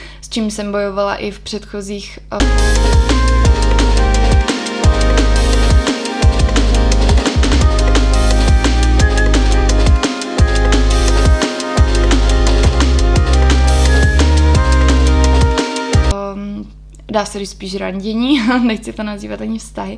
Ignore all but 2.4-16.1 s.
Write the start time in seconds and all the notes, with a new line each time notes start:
Already playing: G#1 A#3 C4 D#4 G#4 A#4 C5 G5
2.41 snare, closed hi-hat, ride
2.56 A#3 D#4 G4 G#4, closed hi-hat, open hi-hat
2.60 C5
2.67 G#1
2.75 A#4, cross-stick, closed hi-hat, ride
2.84 snare
2.93 kick, closed hi-hat, ride
3.02 A#1
3.09 C5, snare, closed hi-hat, ride
3.28 closed hi-hat, ride
3.43 G#1 A#3 D#4 G4 G#4 A#4 C5, kick, closed hi-hat, ride
3.54 snare
3.62 closed hi-hat, ride
3.71 cross-stick, ride
3.80 snare, closed hi-hat, ride
3.88 snare
3.95 G#3 A#3 D#4 G4, closed hi-hat, ride
3.99 C5
4.05 G#1
4.14 cross-stick, closed hi-hat, ride
4.23 snare
4.32 kick, closed hi-hat, ride
4.41 ride
4.49 F4, snare, closed hi-hat, ride
4.66 closed hi-hat, ride
4.81 G#1 A#3 D#4 G4 G#4, kick, closed hi-hat, ride
4.86 C5
4.92 snare
5.01 closed hi-hat, ride
5.10 cross-stick, ride
5.18 snare, closed hi-hat, ride
5.34 A#3 D#4 G4 G#4, closed hi-hat, open hi-hat
5.38 C5
5.44 G#1
5.53 D#4, cross-stick, closed hi-hat, ride
5.61 snare
5.70 kick, closed hi-hat, ride
5.88 snare, closed hi-hat, ride
6.05 G4, closed hi-hat, ride
6.20 G#1 G#3 A#3 D#4 G4, kick, closed hi-hat, ride
6.24 C5
6.31 snare
6.39 kick, closed hi-hat, ride
6.49 cross-stick, ride
6.56 snare, closed hi-hat, ride
6.66 snare
6.73 A#3 D#4 G4 G#4, closed hi-hat, ride
6.77 C5
6.83 G#1
6.92 cross-stick, closed hi-hat, ride
7.00 snare
7.09 kick, snare, closed hi-hat, ride
7.16 A#3 D#4 G4 G#4 D#5, cross-stick, snare, ride
7.26 snare, closed hi-hat, ride
7.35 kick
7.43 G#1 D4, snare, closed hi-hat, ride
7.53 C2, snare
7.59 G#1 C4 D#4 F4 G4 G#4, kick, closed hi-hat, ride
7.63 D#5
7.69 snare
7.78 F4, closed hi-hat, ride
7.88 cross-stick, ride
7.96 snare, closed hi-hat, ride
8.11 G#3 C4 F4 G4 D#5, closed hi-hat, open hi-hat
8.22 G#1
8.30 G4, cross-stick, closed hi-hat, ride
8.39 snare
8.48 kick, closed hi-hat, ride
8.57 A#1
8.65 snare, closed hi-hat, ride
8.83 closed hi-hat, ride
8.98 G#1 C4 F4 G#4 G5, kick, closed hi-hat, ride
9.02 D#5
9.09 snare
9.18 closed hi-hat, ride
9.26 cross-stick, ride
9.34 G4, snare, closed hi-hat, ride
9.44 snare
9.50 C4 F4 G4 G#4, closed hi-hat, ride
9.54 D#5
9.61 G#1
9.69 F4, cross-stick, closed hi-hat, ride
9.78 snare
9.86 kick, closed hi-hat, ride
9.96 ride
10.03 snare, closed hi-hat, ride
10.22 closed hi-hat, ride
10.37 G#1 C4 F4 G#4 G5, kick, closed hi-hat, ride
10.41 D#5
10.47 snare
10.55 closed hi-hat, ride
10.65 cross-stick, ride
10.73 snare, closed hi-hat, ride
10.89 C4 F4 G4 G#4 D#5, closed hi-hat, open hi-hat
10.99 G#1
11.08 D#4, cross-stick, closed hi-hat, ride
11.16 snare
11.25 kick, closed hi-hat, ride
11.43 snare, closed hi-hat, ride
11.60 D#4, closed hi-hat, ride
11.75 G#1 C4 F4 G4 G#4, kick, closed hi-hat, ride
11.79 D#5
11.87 snare
11.95 closed hi-hat, ride
12.04 cross-stick, ride
12.12 snare, closed hi-hat, ride
12.21 snare
12.27 C4 F4 G4 G#4, closed hi-hat, ride
12.32 D#5
12.38 G#1
12.47 cross-stick, snare, closed hi-hat, ride
12.56 snare
12.63 C2, kick, snare, closed hi-hat, ride
12.71 C4 F4 G4 G#4 F5, ride
12.81 snare, closed hi-hat, ride
12.99 G#1 F4, cross-stick, closed hi-hat, ride
13.14 C2 C4 D#4 G4 A#4, kick, closed hi-hat, ride
13.18 D#5
13.25 snare
13.33 G4, closed hi-hat, ride
13.42 cross-stick, ride
13.51 snare, closed hi-hat, ride
13.66 C4 D#4 A#4 D#5 G5, closed hi-hat, open hi-hat
13.77 C2
13.85 G#4, cross-stick, closed hi-hat, ride
13.94 snare
14.03 kick, closed hi-hat, ride
14.12 D2
14.20 A#4, snare, closed hi-hat, ride
14.37 closed hi-hat, ride
14.53 C2 C4 D#4 G4 A#4 C5 D#5, kick, closed hi-hat, ride
14.63 snare
14.72 closed hi-hat, ride
14.81 cross-stick, ride
14.89 snare, closed hi-hat, ride
14.98 snare
15.05 C4 D#4 G4 A#4, closed hi-hat, ride
15.09 D#5
15.15 C2
15.24 cross-stick, closed hi-hat, ride
15.33 snare
15.41 kick, closed hi-hat, ride
15.51 ride
15.59 snare, closed hi-hat, ride
15.76 closed hi-hat, ride
15.92 C2 C4 D#4 G4 A#4 D#5, kick, closed hi-hat, ride
16.02 snare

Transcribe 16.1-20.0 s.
um, dá se říct spíš randění, nechci to nazývat ani vztahy.